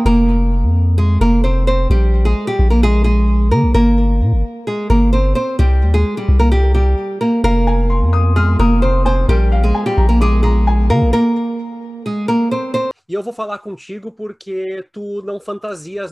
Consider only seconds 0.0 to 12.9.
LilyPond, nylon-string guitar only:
\new Staff \with { instrumentName = "Nylon-string guitar" } { \time 4/4 \key f \dorian \tempo 4 = 130 <bes bes'>2 <aes aes'>8 <bes bes'>8 <c' c''>8 <c' c''>8 | <g g'>8. <aes aes'>8 <g g'>8 <bes bes'>16 <aes aes'>8 <aes aes'>4 <bes bes'>8 | <bes bes'>2 <aes aes'>8 <bes bes'>8 <c' c''>8 <c' c''>8 | <g g'>8. <aes aes'>8 <g g'>8 <bes bes'>16 <g g'>8 <g g'>4 <bes bes'>8 |
<bes bes'>2 <aes aes'>8 <bes bes'>8 <c' c''>8 <c' c''>8 | <g g'>8. <aes aes'>8 <g g'>8 <bes bes'>16 <aes aes'>8 <aes aes'>4 <bes bes'>8 | <bes bes'>2 <aes aes'>8 <bes bes'>8 <c' c''>8 <c' c''>8 | }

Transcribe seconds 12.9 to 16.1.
E eu vou falar contigo porque tu não fantasias